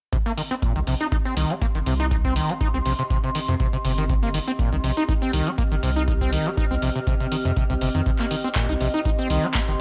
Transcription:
0.13 acid bass C3, ambient pad C4, kick, closed hi-hat
0.21 ambient pad D#5
0.26 acid bass A#3, closed hi-hat
0.34 ambient pad G4
0.38 acid bass D#3, open hi-hat
0.51 acid bass C4, closed hi-hat
0.62 acid bass A#2, kick, closed hi-hat
0.76 sub bass C2, acid bass D#3, closed hi-hat
0.87 sub bass A#1, acid bass C3, open hi-hat
0.93 ambient pad C6
1.01 acid bass D#4, closed hi-hat
1.12 acid bass D#4, kick, closed hi-hat
1.25 acid bass C4, closed hi-hat
1.37 sub bass C2, acid bass D#3, open hi-hat
1.50 acid bass G3, closed hi-hat
1.62 acid bass A#3, kick, closed hi-hat
1.75 sub bass G1, acid bass D#3, closed hi-hat
1.86 sub bass C2, acid bass C3, open hi-hat
2.00 acid bass D#4, closed hi-hat
2.11 acid bass D#4, kick, closed hi-hat
2.24 acid bass C4, kick, closed hi-hat
2.36 acid bass D#3, open hi-hat
2.49 acid bass G3, closed hi-hat
2.61 acid bass D#4, kick, closed hi-hat
2.74 sub bass C2, acid bass C4, closed hi-hat
2.85 sub bass A#1, acid bass C3, open hi-hat
2.99 acid bass C3, closed hi-hat
3.10 acid bass C3, kick, closed hi-hat
3.24 acid bass C3, closed hi-hat
3.35 acid bass D#3, open hi-hat
3.48 sub bass F2, acid bass C3, closed hi-hat
3.60 acid bass C3, kick, closed hi-hat
3.73 acid bass C3, closed hi-hat
3.85 sub bass G1, acid bass C3, open hi-hat
3.98 acid bass D#3, closed hi-hat
4.09 acid bass C3, kick, closed hi-hat
4.23 acid bass A#3, closed hi-hat
4.34 acid bass D#3, open hi-hat
4.48 acid bass C4, closed hi-hat
4.59 acid bass A#2, kick, closed hi-hat
4.72 sub bass C2, acid bass D#3, closed hi-hat
4.84 sub bass A#1, acid bass C3, open hi-hat
4.90 ambient pad F6
4.97 acid bass D#4, closed hi-hat
5.09 acid bass D#4, kick, closed hi-hat
5.22 acid bass C4, closed hi-hat
5.33 sub bass C2, acid bass D#3, open hi-hat
5.47 acid bass G3, closed hi-hat
5.58 acid bass A#3, kick, closed hi-hat
5.72 sub bass G1, acid bass D#3, closed hi-hat
5.83 sub bass C2, acid bass C3, open hi-hat
5.96 acid bass D#4, closed hi-hat
6.08 acid bass D#4, kick, closed hi-hat
6.21 acid bass C4, kick, closed hi-hat
6.33 acid bass D#3, open hi-hat
6.46 acid bass G3, closed hi-hat
6.57 acid bass D#4, kick, closed hi-hat
6.71 sub bass C2, acid bass C4, closed hi-hat
6.82 sub bass A#1, acid bass C3, open hi-hat
6.96 acid bass C3, closed hi-hat
7.07 acid bass C3, kick, closed hi-hat
7.20 acid bass C3, closed hi-hat
7.32 acid bass D#3, open hi-hat
7.45 sub bass F2, acid bass C3, closed hi-hat
7.56 acid bass C3, kick, closed hi-hat
7.70 sub bass C2, acid bass C3, closed hi-hat
7.81 sub bass G1, acid bass C3, open hi-hat
7.95 sub bass F2, acid bass D#3, closed hi-hat
8.06 acid bass C3, kick, closed hi-hat
8.19 acid bass A#3, clap, closed hi-hat
8.31 acid bass D#3, open hi-hat
8.44 acid bass C4, closed hi-hat
8.55 acid bass A#2, kick, clap, closed hi-hat
8.69 sub bass C2, acid bass D#4, closed hi-hat
8.80 sub bass A#1, acid bass C3, open hi-hat
8.86 ambient pad C6
8.94 acid bass D#4, closed hi-hat
9.05 acid bass D#4, kick, closed hi-hat
9.19 acid bass C4, closed hi-hat
9.30 sub bass C2, acid bass D#3, open hi-hat
9.43 acid bass G3, closed hi-hat
9.54 acid bass A#3, kick, clap, closed hi-hat
9.68 sub bass G1, acid bass D#3, closed hi-hat

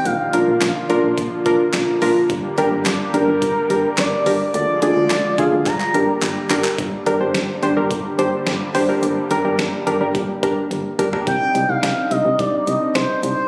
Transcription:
0.05 fm bass A#1, analog synth pad D3 F3 A#3 F4, analog synth lead F5, closed hi-hat
0.33 fm bass A#1, synth keys D4 F4 A#4, closed hi-hat
0.48 fm bass A#1
0.61 fm bass A#1, snare, clap, closed hi-hat
0.89 fm bass A#1, synth keys D4 F4 A#4, closed hi-hat
1.03 fm bass A#1
1.18 fm bass A#1, kick, closed hi-hat
1.46 fm bass A#1, synth keys D4 F4 A#4, kick, closed hi-hat
1.74 fm bass A#1, snare, clap, closed hi-hat
2.02 fm bass A#1, synth keys D4 F4 A#4, open hi-hat
2.30 fm bass G1, analog synth pad G3 G4, kick, closed hi-hat
2.58 fm bass G1, synth keys D4 G4 A#4, closed hi-hat
2.72 fm bass G1
2.86 fm bass G1, snare, clap, closed hi-hat
3.14 fm bass G1, synth keys D4 G4 A#4, analog synth lead A#4, closed hi-hat
3.28 fm bass G1
3.42 fm bass G1, kick, closed hi-hat
3.70 fm bass G1, synth keys D4 G4 A#4, closed hi-hat
3.98 fm bass G1, analog synth lead D5, snare, clap, closed hi-hat
4.26 fm bass G1, synth keys D4 G4 A#4, open hi-hat
4.54 fm bass D2, analog synth pad F3 G#3 F4, analog synth lead D5, closed hi-hat
4.82 fm bass D2, synth keys D4 F4 G#4, analog synth lead D5, closed hi-hat
4.96 fm bass D2
5.10 fm bass D2, snare, clap, closed hi-hat
5.38 fm bass D2, synth keys D4 F4 G#4, analog synth lead F5, kick, closed hi-hat
5.52 fm bass D2
5.66 fm bass G1, analog synth pad G3 A#3 G4, analog synth lead A#5, kick, clap, closed hi-hat
5.80 clap
5.94 fm bass G1, synth keys D4 G4 A#4, closed hi-hat
6.22 fm bass G1, clap, closed hi-hat
6.50 fm bass G1, synth keys D4 G4 A#4, clap, closed hi-hat
6.64 clap
6.78 fm bass G1, analog synth pad D3 G3 A#3 G4, kick, closed hi-hat
7.06 fm bass G1, synth keys D4 G4 A#4, closed hi-hat
7.21 fm bass G1, synth keys D4 G4 C5
7.34 fm bass G1, snare, closed hi-hat
7.63 fm bass G1, synth keys D4 G4 C5, closed hi-hat
7.77 fm bass G1, synth keys D4 G4 A#4
7.91 fm bass G1, kick, closed hi-hat
8.19 fm bass G1, synth keys D4 G4 C5, closed hi-hat
8.47 fm bass G1, snare, closed hi-hat
8.75 fm bass G1, synth keys D4 G4 C5, open hi-hat
8.89 synth keys D4 G4 A#4
9.03 fm bass G1, closed hi-hat
9.31 fm bass G1, synth keys D4 G4 A#4, closed hi-hat
9.45 fm bass G1, synth keys D4 G4 A#4
9.59 fm bass G1, snare, closed hi-hat
9.87 fm bass G1, synth keys D4 G4 A#4, closed hi-hat
10.01 fm bass G1, synth keys D4 G4 A#4
10.15 fm bass G1, kick, closed hi-hat
10.43 fm bass G1, synth keys D4 G4 A#4, kick, closed hi-hat
10.71 fm bass G1, closed hi-hat, high tom
10.99 fm bass G1, synth keys D4 G4 A#4, closed hi-hat, mid tom
11.13 synth keys D4 G4 A#4, floor tom
11.27 fm bass C2, analog synth pad G3 C4 D4 D#4, analog synth lead G5, kick, closed hi-hat
11.55 fm bass C2, closed hi-hat
11.69 fm bass C2, analog synth lead F5
11.83 fm bass C2, snare, closed hi-hat
12.11 fm bass C2, analog synth lead D#5, closed hi-hat
12.25 fm bass C2
12.39 fm bass C2, analog synth lead D5, kick, closed hi-hat
12.67 fm bass C2, analog synth lead D#5, closed hi-hat
12.95 fm bass C2, analog synth lead C5, snare, closed hi-hat
13.23 fm bass C2, analog synth lead C5, closed hi-hat

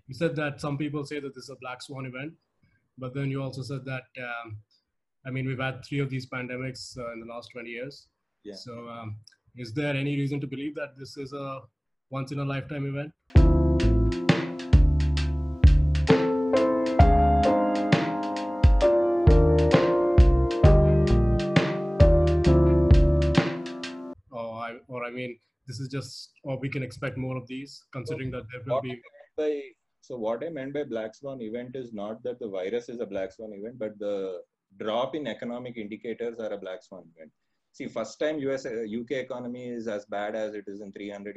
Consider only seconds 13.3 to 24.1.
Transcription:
13.35 fingered electric bass D2, felt piano F3 C4 E4, kick, closed hi-hat
13.80 fingered electric bass A1, closed hi-hat
14.12 closed hi-hat
14.29 snare, closed hi-hat
14.59 closed hi-hat
14.73 fingered electric bass D2, kick, closed hi-hat
15.00 closed hi-hat
15.17 closed hi-hat
15.64 fingered electric bass D2, kick, closed hi-hat
15.95 closed hi-hat
16.07 felt piano C4 A4, snare, closed hi-hat
16.53 felt piano E4 C5, closed hi-hat
16.86 closed hi-hat
16.99 fingered electric bass D2, felt piano G#3 C4 D4 G#4 F5, kick, closed hi-hat
17.44 felt piano D#4 C5, closed hi-hat
17.76 closed hi-hat
17.92 snare, closed hi-hat
18.23 closed hi-hat
18.37 closed hi-hat
18.64 kick, closed hi-hat
18.81 felt piano F4 D5, closed hi-hat
19.27 fingered electric bass D#2, felt piano D4 A#4, kick, closed hi-hat
19.58 closed hi-hat
19.71 felt piano F4 C5, snare, closed hi-hat
20.18 fingered electric bass C2, kick, closed hi-hat
20.51 closed hi-hat
20.63 fingered electric bass D2, felt piano D3 G3 F4 G4 D#5, kick, closed hi-hat
21.07 fingered electric bass A#1, closed hi-hat
21.40 closed hi-hat
21.56 snare, closed hi-hat
22.00 fingered electric bass D#2, felt piano F4 D5, kick, closed hi-hat
22.27 closed hi-hat
22.44 fingered electric bass D2, felt piano F3 C4 E4, closed hi-hat
22.91 fingered electric bass D2, kick, closed hi-hat
23.22 closed hi-hat
23.35 snare, closed hi-hat
23.66 closed hi-hat
23.83 closed hi-hat

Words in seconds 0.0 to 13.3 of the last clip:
You said that some people say that this is a black swan event, but then you also said that um, I mean we've had three of these pandemics uh, in the last 20 years. Yeah. So um, is there any reason to believe that this is a once in a lifetime event,